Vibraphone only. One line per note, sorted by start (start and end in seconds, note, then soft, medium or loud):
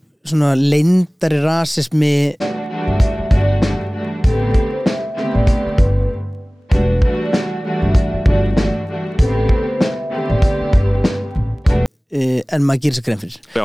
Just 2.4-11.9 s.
2.40 2.84 F#5 medium
2.87 3.29 E5 medium
3.31 3.59 D5 medium
4.24 4.70 A4 loud
4.72 4.84 C5 medium
4.85 5.31 E5 medium
5.33 5.75 D5 medium
5.79 6.08 B4 medium
6.71 7.17 B4 loud
7.19 7.32 D5 medium
7.32 7.78 F#5 medium
7.82 8.24 E5 medium
8.26 8.54 D5 medium
9.19 9.64 A4 loud
9.67 9.79 C5 medium
9.81 10.27 E5 medium
10.28 10.70 D5 medium
10.73 11.19 B4 medium
11.67 11.86 B4 medium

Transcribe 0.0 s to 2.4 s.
svona leyndari rasismi